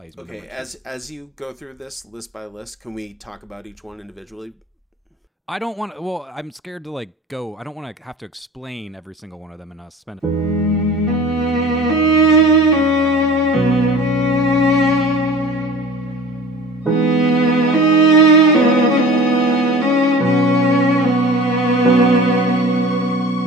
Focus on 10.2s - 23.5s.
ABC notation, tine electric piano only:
X:1
M:4/4
L:1/8
Q:1/4=72
K:E
V:1 name="Tine electric piano"
[G,DGB]8 | [F,B,CB]8 | [G,DGB]4 [G,DEc]4 | [F,B,CB]4 [F,B,CB]4 |]
V:2 name="Tine electric piano" clef=bass
[E,,E,]8 | [B,,,B,,]8 | E,3 z4 z | B,,3 z4 z |]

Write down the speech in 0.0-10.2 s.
He's Okay, as as you go through this list by list, can we talk about each one individually? I don't want to. Well, I'm scared to like go. I don't want to have to explain every single one of them and uh, spend